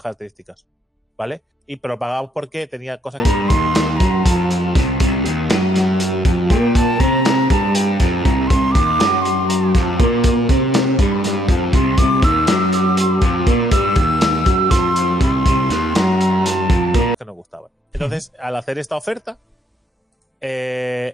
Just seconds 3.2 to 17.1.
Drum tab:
HH |xxxxxxx|xxxxxxx|xxxxxxx|xxxxxxx|
SD |--o---o|--oo---|--o--o-|--o--o-|
BD |oo-oo-o|o----oo|oo-o-oo|oo---oo|

HH |xxxxxxx|xxxxxxx|xxxxxxx|xxxxxxx|
SD |--o-o--|--o----|--o-o--|-oo-o--|
BD |oo-o-oo|oo---oo|oo-oo-o|o----oo|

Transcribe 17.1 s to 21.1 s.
que nos gustaban. Entonces, al hacer esta oferta, eh,